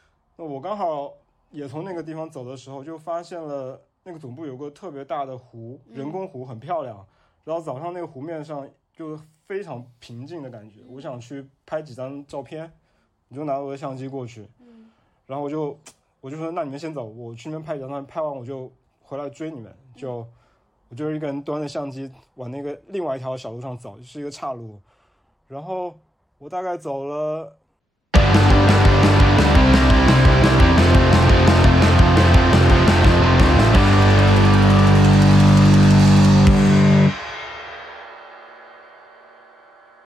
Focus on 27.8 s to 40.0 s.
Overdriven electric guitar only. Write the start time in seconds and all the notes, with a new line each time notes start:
28.14 G2 D3 G3 B3 D4
28.32 G2 D3 G3 B3 D4
28.49 G2 D3 G3 B3 D4
28.67 G2 D3 G3 B3 D4
28.85 G2 D3 G3 B3 D4
29.02 G2 D3 G3 B3 D4
29.20 G2 D3 G3 B3 D4
29.37 G2 D3 G3 B3 D4
29.54 C3 G3 C4 E4
29.73 C3 G3 C4 E4
29.90 C3 G3 C4 E4
30.08 C3 G3 C4 E4
30.25 C3 G3 C4 E4
30.42 C3 G3 C4 E4
30.59 C3 G3 C4 E4
30.77 F2 C3 F3 A3 C4
30.93 F2 C3 F3 A3 C4
31.11 F2 C3 F3 A3 C4
31.29 F2 C3 F3 A3 C4
31.46 F2 C3 F3 A3 C4
31.64 F2 C3 F3 A3 C4
31.81 F2 C3 F3 A3 C4
31.99 F2 C3 F3 A3 C4
32.15 F2 C3 F3 A3 C4
32.33 F2 C3 F3 A3 C4
32.51 F2 C3 F3 A3 C4
32.69 F2 C3 F3 A3 C4
32.86 F2 C3 F3 A3 C4
33.04 F2 C3 F3 A3 C4
33.22 F2 C3 F3 A3 C4
33.39 F2 C3 F3 A3 C4
33.56 F2 C3 F3 A3 C4
33.73 G2 D3 G3 B3 D4
33.78 G4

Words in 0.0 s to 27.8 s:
那我刚好也从那个地方走的时候，就发现了那个总部有个特别大的湖，人工湖，很漂亮。然后早上那个湖面上就非常平静的感觉，我想去拍几张照片，我就拿我的相机过去。然后我就我就说那你们先走，我去那边拍几张照片，拍完我就回来追你们。就我就是一个人端着相机往那个另外一条小路上走，是一个岔路。然后我大概走了